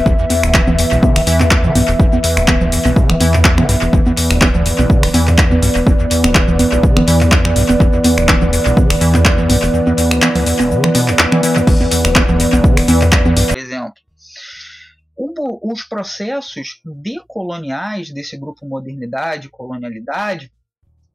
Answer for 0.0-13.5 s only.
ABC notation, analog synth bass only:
X:1
M:4/4
L:1/16
Q:"Swing 16ths" 1/4=124
K:Clyd
V:1 name="Analog synth bass" clef=bass
E,,, z2 D,,,3 z B,,, z D,,, E,,3 z B,,, E,,, | E,,, z2 D,,,3 z B,,, z D,,, E,,3 z B,,, E,,, | E,,, z2 D,,,3 z B,,, z D,,, E,,3 z B,,, E,,, | E,,, z2 D,,,3 z B,,, z D,,, E,,3 z B,,, E,,, |
E,,, z2 D,,,3 z B,,, z D,,, E,,3 z B,,, E,,, | z16 | E,,, z2 D,,,3 z B,,, z D,,, E,,3 z B,,, E,,, |]